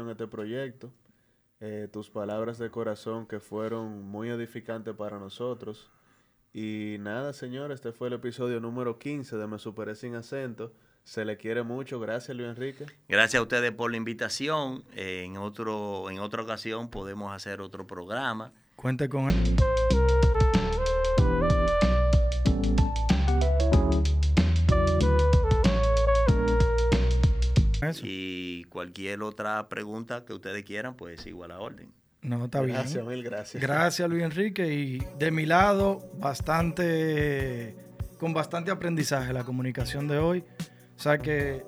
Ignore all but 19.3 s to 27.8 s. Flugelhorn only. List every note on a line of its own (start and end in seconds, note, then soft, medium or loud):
19.60 19.95 C5 medium
19.93 20.34 A#4 medium
20.34 20.79 A4 medium
20.78 21.21 C5 medium
21.20 21.43 B4 loud
21.42 22.36 D5 loud
24.71 25.00 D5 loud
25.02 25.45 B4 loud
25.44 25.65 A4 medium
25.64 26.06 C#5 medium
26.07 26.29 C#5 loud
26.27 27.24 A#4 medium